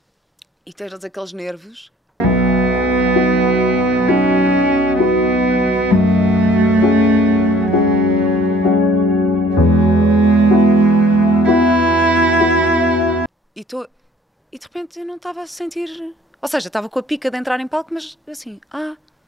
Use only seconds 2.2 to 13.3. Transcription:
X:1
M:4/4
L:1/8
Q:1/4=65
K:E
V:1 name="Ambient pad"
[F,Fd]8 | [FGc]8 | [B,Fe]8 |]
V:2 name="Grand piano"
B,,,2 [B,DF]2 [B,DF]2 [B,DF]2 | F,,2 [CFG]2 [G,CF]2 [G,CF]2 | E,,2 [B,EF]2 [B,EF]2 [B,EF]2 |]
V:3 name="Cello"
B,4 C2 B,2 | A,4 F,2 z2 | G,4 E4 |]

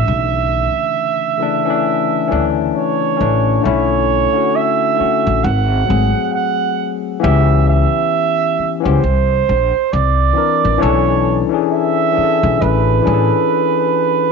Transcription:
X:1
M:4/4
L:1/16
Q:"Swing 16ths" 1/4=67
K:Bdor
V:1 name="Flugelhorn"
e12 c4 | c4 e4 f4 f3 z | e2 e4- e =c4- c d4 | c3 z e4 B8 |]
V:2 name="Tine electric piano"
z6 [C,E,A,D] [E,A,CD]2 z [E,A,CD]3 z [E,A,CD]2 | [D,A,CE]2 z [D,A,CF]2 z [D,A,CF]2 z2 [F,A,^B,G]4- [F,A,B,G] z | [E,B,C=G]6 z [E,B,CG] z6 [E,=CD_B]2 | [E,CDA]2 z [E,CDG]2 z [E,CDGA]3 z [E,CDGA]4- [E,CDGA] z |]
V:3 name="Upright bass" clef=bass
B,,,3 z6 z D,,2 z2 A,,,2 | B,,,3 z4 A,,, G,,,2 G,,, z4 z | C,,3 z4 C,, =C,,2 _B,,, z C,,2 z A,,, | B,,,3 z4 B,,, A,,,2 A,,, z4 z |]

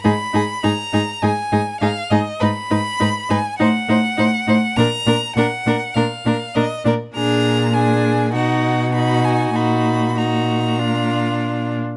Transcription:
X:1
M:4/4
L:1/8
Q:1/4=101
K:G#dor
V:1 name="Violin"
b2 a2 g2 e d | [K:Bbphr] c'3 a ^f4 | b2 g2 f2 e =d | b2 a2 ^f2 =b a |
c'2 b4- b z |]
V:2 name="Violin"
G G G G G G G G | [K:Bbphr] c c c c =c c c c | B B B B B B B B | A2 A2 ^F2 F2 |
G2 G2 F3 z |]
V:3 name="Viola"
D D D D D D D D | [K:Bbphr] E E E E E E E E | =D D D D D D D D | =D2 D2 ^D2 D2 |
E2 E2 =D3 z |]
V:4 name="Cello" clef=bass
G,, G,, G,, G,, G,, G,, G,, G,, | [K:Bbphr] A,, A,, A,, A,, =A,, A,, A,, A,, | B,, B,, B,, B,, B,, B,, B,, B,, | B,,4 =B,,4 |
B,,6- B,, z |]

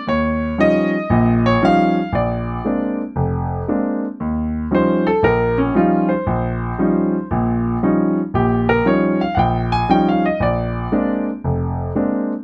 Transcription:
X:1
M:4/4
L:1/8
Q:"Swing" 1/4=116
K:Eb
V:1 name="Grand piano"
_d2 e3 d f2 | d3 z4 z | z2 c =A B _D F c- | c4 z4 |
G B _d f [_g=g] a (3g f e | d3 z4 z |]
V:2 name="Grand piano" clef=bass
E,,2 [F,G,_DE] z [B,,,B,,]2 [F,G,DE] z | B,,,2 [A,B,CD] z F,,,2 [A,B,CD] z | E,,2 [F,G,_DE] z B,,,2 [F,G,DE] z | B,,,2 [F,G,_DE] z [B,,,B,,]2 [F,G,DE] z |
[B,,,B,,]2 [F,G,_DE] z B,,,2 [F,G,DE] z | B,,,2 [A,B,CD] z F,,,2 [A,B,CD] z |]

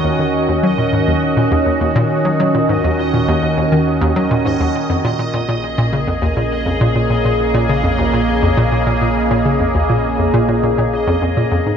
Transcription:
X:1
M:4/4
L:1/16
Q:1/4=102
K:Ebm
V:1 name="Synth texture"
e16- | e16- | e16- | e16- |
e16 |]
V:2 name="Ambient pad"
[E,DG]16- | [E,DG]16 | [D,B,A]16- | [D,B,A]16- |
[D,B,A]16 |]
V:3 name="Synth arpeggio sound" clef=bass
E,, E, z E,, G, B,, A,, E,, z B,, E,, E,, E,, B,, z G, | G, B,, A,, E,, z B,, E,, E,, E,, E, z E,, G, B,, A,, E,, | z F,, B,, B,, B,, B,, z B,, D, F,, E,, B,, z F,, B,, B,, | B,, B,, z B,, D, F,, E,, B,, z F,, B,, B,, B,, B,, z B,, |
D, F,, E,, B,, z F,, B,, B,, B,, B,, z F,, F,, B,, F,, A,, |]
V:4 name="Analog synth bass" clef=bass
E,,16 | E,,16 | B,,,16- | B,,,16- |
B,,,16 |]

